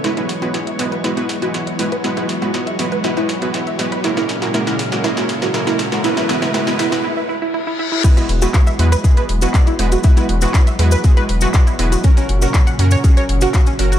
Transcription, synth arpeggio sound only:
X:1
M:4/4
L:1/16
Q:1/4=120
K:E
V:1 name="Synth arpeggio sound"
E E z F z e z B E E z F z e z B | E E z F z e z B E E z F z e z B | E E z F E E z F E E z F E E z F | E E E E E E E E E E E E E E E E |
E E z F z e z B z B z F z E z F | E E z F z e z B z B z F z E z F | C C z F z f z c z c z F z C z F |]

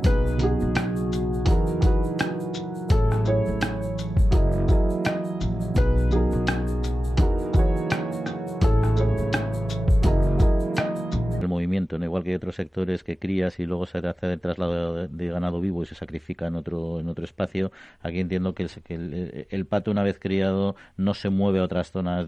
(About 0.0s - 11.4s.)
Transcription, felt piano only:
X:1
M:4/4
L:1/8
Q:"Swing 16ths" 1/4=84
K:B
V:1 name="Felt piano"
B G4- G z2 | =A c4- c d z | B G4- G z2 | =A c4- c d z |]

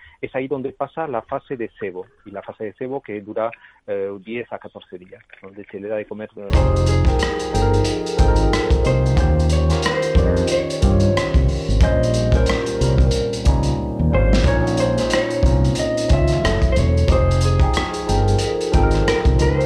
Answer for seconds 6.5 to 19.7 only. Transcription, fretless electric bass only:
X:1
M:4/4
L:1/16
Q:"Swing 16ths" 1/4=91
K:Bbdor
V:1 name="Fretless electric bass" clef=bass
F,,,4 z2 G,,,2 z2 A,,,2 z2 C,,2 | E,,4 z2 F,,2 z2 G,,2 z C,, z A,,, | B,,,4 z2 C,,2 z2 D,,2 z E,, A,,,2 | B,,,4 z2 C,,2 z2 D,,2 _G,,, z _F,,,2 |
F,,,4 z2 G,,,2 z2 A,,,2 z C,, D,,2 |]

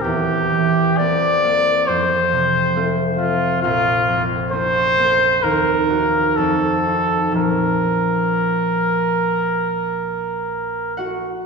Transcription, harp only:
X:1
M:4/4
L:1/8
Q:1/4=64
K:Bbm
V:1 name="Harp"
z8 | z8 | z6 z [Gg] |]
V:2 name="Harp"
[=E,,B,C] =E, [B,C=G] B, F,, C, [=A,CF] A, | B,,, F,, [B,DF] B, E,, [EG] F,, [EF] | [B,,,F,DF]8 |]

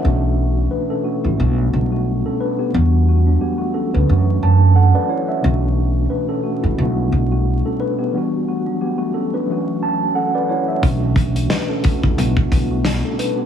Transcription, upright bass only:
X:1
M:4/4
L:1/16
Q:"Swing 16ths" 1/4=89
K:Bm
V:1 name="Upright bass" clef=bass
B,,,4 z3 A,,, B,,,2 B,,,3 z3 | E,,4 z3 D,, F,,2 F,,3 z3 | B,,,4 z3 A,,, B,,,2 B,,,3 z3 | z16 |
B,,,4 z3 A,,, B,,,2 B,,,3 z3 |]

